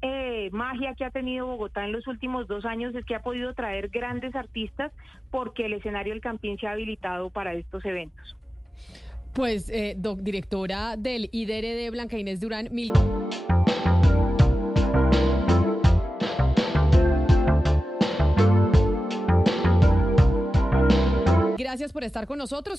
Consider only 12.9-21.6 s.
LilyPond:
<<
  \new Staff \with { instrumentName = "Ambient pad" } { \time 4/4 \key g \dorian \tempo 4 = 83 << { a''2 c'''4. a''8~ | a''1~ | a''2 c'''4. a''8 | } \\ { <bes g' g''>2 <d'' e''>4. <g' f''>8~ | <g' f''>4. <f' c'' d''>2~ <f' c'' d''>8 | <bes g' g''>2 <bes' d'' e''>4. <g' f''>8 | } >> }
  \new Staff \with { instrumentName = "Synth keys" } { \time 4/4 \key g \dorian <g bes d' f' a'>8 r4 <g c' d' e' bes'>4 <g c' d' e' bes'>16 <g c' d' e' bes'>8. <g c' e' f' a'>16 r16 | r4. <a c' d' f' c''>8 <a c' d' f' c''>16 r4 r16 <g bes d' f' a'>8~ | <g bes d' f' a'>4. <g c' d' e' bes'>4 <g c' d' e' bes'>16 <g c' d' e' bes'>8. <g c' e' f' a'>16 r16 | }
  \new Staff \with { instrumentName = "FM bass" } { \clef bass \time 4/4 \key g \dorian g,,16 r8 f,16 r16 f,8 f,,16 c,16 r8 c,8. f,16 r16 | f,16 r8 c,16 r16 d,8 c,16 r16 d,16 d,16 r8 d,16 g,16 r16 | g,,16 r8 f,16 r16 f,8 f,,16 c,16 r8 c,8. f,16 r16 | }
  \new DrumStaff \with { instrumentName = "Drums" } \drummode { \time 4/4 <hh bd>8 hh8 <hh sn>8 <hh bd>8 <hh bd>8 <hh bd>8 <hh sn>8 hh8 | <hh bd>8 <hh sn>8 <hh sn>8 <hh bd>8 <hh bd>8 hh8 <hh sn>8 hh8 | <hh bd>8 hh8 <hh sn>8 <hh bd>8 <hh bd>8 <hh bd>8 <hh sn>8 hh8 | }
>>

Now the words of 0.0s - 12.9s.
eh, magia que ha tenido Bogotá en los últimos dos años es que ha podido traer grandes artistas porque el escenario del Campín se ha habilitado para estos eventos. Pues, eh, doc, directora del IDRD, Blanca Inés Durán, mil